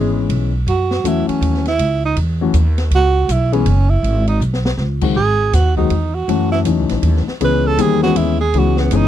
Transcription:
Already playing: upright bass G#1, grand piano E3 G#3 B3 C#4 G#4, tenor saxophone G#3
0.29 upright bass B1, kick, ride
0.66 upright bass F#2, tenor saxophone F#4, kick, ride
0.91 snare
1.04 upright bass E2, grand piano E3 F#3 A3 C#4 F#4, tenor saxophone E4, kick, hi-hat pedal, ride
1.29 tenor saxophone C#4, muted upright bass stroke, ride
1.41 upright bass D#2, kick, ride
1.54 snare
1.65 tenor saxophone E4, snare, ride
1.78 upright bass C#2, kick, ride
2.05 tenor saxophone D#4
2.16 upright bass E2, kick, ride
2.41 grand piano E3 F#3 A3 C#4 F#4
2.54 upright bass D#2, kick, hi-hat pedal, ride
2.78 snare, ride
2.91 upright bass C#2, kick, ride
2.95 tenor saxophone F#4
3.29 upright bass B1, tenor saxophone E4, kick, hi-hat pedal, ride
3.52 grand piano E3 G#3 B3 C#4 G#4, tenor saxophone C#4, ride
3.66 upright bass F#1, kick, ride
3.90 tenor saxophone E4
4.03 upright bass G#1, kick, ride
4.27 tenor saxophone D#4, ride
4.40 upright bass B1, hi-hat pedal
4.53 snare
4.65 snare
4.77 upright bass C#2, snare
5.01 grand piano D#3 F#3 G#3 C4 F#4, kick, crash
5.15 upright bass G#1, tenor saxophone G#4
5.53 upright bass D#2, tenor saxophone F#4, kick, snare, hi-hat pedal, ride
5.77 grand piano D#3 F#3 G#3 C4 F#4, tenor saxophone D#4, kick
5.90 upright bass E2, kick, ride
6.15 tenor saxophone F#4
6.28 upright bass F#2, grand piano E3 F#3 A3 C#4 F#4, kick, ride
6.52 tenor saxophone E4, snare
6.65 upright bass E2, grand piano E3 F#3 A3 C#4 D#4, kick, hi-hat pedal, ride
6.79 upright bass C#2
6.89 upright bass A1, snare, ride
7.02 upright bass D#2, kick, ride
7.16 snare
7.27 muted upright bass stroke, snare
7.41 upright bass C#2, grand piano E3 G#3 B3 C#4 G#4, tenor saxophone B4, kick, ride
7.67 tenor saxophone A4
7.78 upright bass E2, grand piano D#3 G3 A#3 C4 G4, tenor saxophone G#4, kick, hi-hat pedal, ride
8.02 grand piano E3 G#3 B3 C#4 G#4, tenor saxophone F#4, snare
8.16 upright bass D#2, tenor saxophone E4, kick, ride
8.41 tenor saxophone G#4
8.54 upright bass C#2, grand piano E3 G#3 B3 C#4 G#4, kick, ride
8.59 tenor saxophone F#4
8.77 tenor saxophone B3, snare
8.91 upright bass F#1, grand piano E3 G#3 B3 C#4 G#4, kick, hi-hat pedal, ride
8.96 tenor saxophone D#4

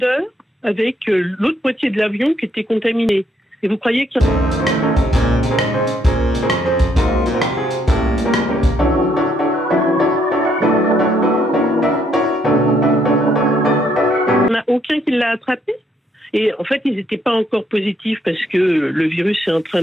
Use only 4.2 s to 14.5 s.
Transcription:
4.20 baritone saxophone F2, tonewheel organ D#3 A3 C#4 D#4 A4 C5, grand piano C#4 D#4 F4 A4, kick, closed hi-hat
4.51 closed hi-hat
4.59 grand piano C#4 D#4 F4 C5
4.66 baritone saxophone A2, cross-stick, closed hi-hat
4.82 grand piano C#4 D#4 F4 A4
4.96 baritone saxophone C3, kick, closed hi-hat
5.12 baritone saxophone A#2, grand piano A#2 C4 C#4 G#4 A#4, tonewheel organ C#3 G#3 C4, kick, closed hi-hat
5.43 baritone saxophone C3, closed hi-hat
5.51 grand piano C4 C#4 G#4 A#4
5.59 baritone saxophone G#2, cross-stick, closed hi-hat
5.74 grand piano C4 C#4 G#4 C5
5.87 closed hi-hat
6.04 baritone saxophone A#2, grand piano C4 C#4 G#4 A#4, kick, closed hi-hat
6.33 tonewheel organ C#3 G#3 C4, closed hi-hat
6.42 grand piano C4 C#4 G#4 A#4
6.50 baritone saxophone F2, cross-stick, closed hi-hat
6.65 grand piano C4 C#4 G#4 C5, cross-stick
6.79 kick, cross-stick, closed hi-hat
6.96 baritone saxophone G#2, grand piano G#2 C4 F4 F#4 A#4, tonewheel organ F#3 A#3 C4 F4, kick, closed hi-hat
7.26 baritone saxophone A#2, closed hi-hat
7.34 grand piano C4 F4 F#4 A#4
7.42 baritone saxophone C3, cross-stick, closed hi-hat
7.57 grand piano C4 F4 F#4 G#4
7.70 closed hi-hat
7.87 grand piano A2 A#3 C#4 G4 A4, baritone saxophone A2, tonewheel organ G3 A#3 C#4, kick, closed hi-hat
8.18 closed hi-hat
8.25 grand piano A#3 C#4 G4 A#4
8.33 baritone saxophone C#2, cross-stick, closed hi-hat
8.49 grand piano A#3 C#4 G4 A#4
8.63 kick, closed hi-hat
8.79 grand piano D3 D4 E4 F#4 A4 C#5, tonewheel organ E3 F#3 C#4 F#4 A4
9.16 grand piano D4 E4 F#4 A4 C#5, tonewheel organ B4
9.23 tonewheel organ A4
9.32 tonewheel organ G4
9.39 grand piano D4 E4 F#4 A4 C#5, tonewheel organ A4
9.54 tonewheel organ B4
9.70 tonewheel organ E3 F#3 C#4 E4 F#4 C#5, grand piano D4 E4 F#4 A4 E5
9.99 grand piano D4 E4 F#4 A4 C#5, tonewheel organ D5
10.16 tonewheel organ D5
10.31 grand piano D4 E4 F#4 A4 C#5
10.45 tonewheel organ F#5
10.60 grand piano E3 D4 E4 F#4 A4 B4, tonewheel organ F#3 A3 D4 F#4 A4 D5
10.91 tonewheel organ B4
10.99 grand piano D4 E4 F#4 A4 C#5
11.07 tonewheel organ A4
11.22 grand piano D4 E4 F#4 A4 B4
11.37 tonewheel organ C#4 E4 A#4
11.53 tonewheel organ E3 A#3 D4, grand piano D4 E4 F#4 A#4 C#5
11.82 grand piano D4 E4 F#4 A#4 E5
12.13 grand piano D4 E4 F#4 A#4 C#5
12.44 grand piano B2 D4 F#4 A4 B4 C#5, tonewheel organ D3 A3 C#4 D4 A4
12.82 grand piano D4 F#4 A4 B4 E5
12.92 tonewheel organ A4
13.05 grand piano D4 F#4 A4 B4 C#5
13.20 tonewheel organ B4
13.35 grand piano D4 F#4 A4 B4 C#5, tonewheel organ F#4 A4 C#5
13.64 tonewheel organ D3 A3 C#4 D5, grand piano D4 F#4 A4 B4 D5
13.82 tonewheel organ D5
13.96 grand piano D4 F#4 A4 B4 E5
14.10 tonewheel organ F#5
14.27 grand piano A2 C#4 F#4 G4 A4 B4, tonewheel organ G3 B3 C#4 F#4 G4 C#5 E5

